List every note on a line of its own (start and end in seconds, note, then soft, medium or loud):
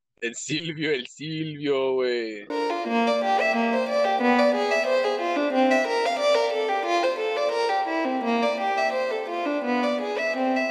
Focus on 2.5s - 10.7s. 2.52 2.69 A#4 medium
2.70 2.88 F4 medium
2.88 3.06 A#3 medium
3.07 3.24 D5 medium
3.24 3.40 G4 medium
3.40 3.56 E5 medium
3.56 3.72 A#3 medium
3.73 3.88 C5 medium
3.89 4.04 D5 medium
4.05 4.21 G4 medium
4.21 4.37 B3 medium
4.39 4.54 D5 medium
4.55 4.70 G#4 medium
4.71 4.87 E5 medium
4.87 5.03 C5 medium
5.04 5.20 G#4 medium
5.21 5.36 F4 medium
5.36 5.53 D4 medium
5.53 5.69 C4 medium
5.71 5.87 E5 medium
5.87 6.03 A#4 medium
6.06 6.20 F5 medium
6.19 6.35 D5 medium
6.35 6.51 A#4 medium
6.53 6.68 A4 medium
6.69 6.85 G4 medium
6.86 7.01 F4 medium
7.03 7.19 C5 medium
7.19 7.34 A4 medium
7.36 7.52 D5 medium
7.52 7.68 A#4 medium
7.69 7.86 G4 medium
7.88 8.04 E4 medium
8.05 8.23 C4 medium
8.24 8.41 A#3 medium
8.43 8.60 D5 medium
8.60 8.77 G4 medium
8.78 8.94 E5 medium
8.93 9.10 C5 medium
9.11 9.28 A4 medium
9.29 9.46 F4 medium
9.46 9.64 D4 medium
9.65 9.82 B3 medium
9.83 10.01 D5 soft
10.01 10.18 G#4 medium
10.18 10.36 E5 medium
10.37 10.54 C4 medium
10.56 10.71 E5 medium